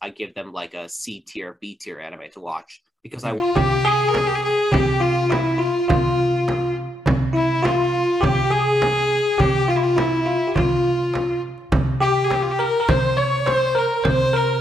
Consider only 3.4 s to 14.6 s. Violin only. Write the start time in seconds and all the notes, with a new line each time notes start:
3.43 F4
3.57 G4
3.87 G#4
4.08 A#4
4.17 G#4
4.27 G4
4.35 G#4
4.44 G#4
4.73 G4
5.02 F4
5.31 E4
5.61 F4
5.91 F4
7.36 E4
7.66 F4
8.24 G4
8.52 G#4
9.40 G4
9.70 F4
9.76 E4
9.84 F4
9.99 E4
10.56 F4
12.02 G4
12.24 G#4
12.34 G4
12.43 F4
12.51 G4
12.60 A#4
12.90 C5
13.18 C#5
13.47 C5
13.78 A#4
14.07 C5
14.36 A#4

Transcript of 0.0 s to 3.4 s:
I give them like a C tier, B tier anime to watch because I Mhm.